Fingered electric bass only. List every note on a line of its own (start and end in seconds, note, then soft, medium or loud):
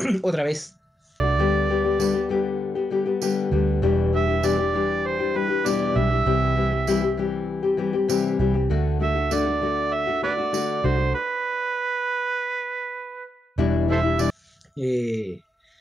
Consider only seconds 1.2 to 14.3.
1.20 1.38 C2 medium
1.38 3.48 D2 medium
3.51 3.80 D2 medium
3.82 5.92 E1 loud
5.96 6.24 B1 medium
6.26 8.36 C2 loud
8.39 8.68 C2 medium
8.70 10.80 D2 loud
10.84 11.12 C2 medium
13.58 14.30 E1 loud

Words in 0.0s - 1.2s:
otra vez.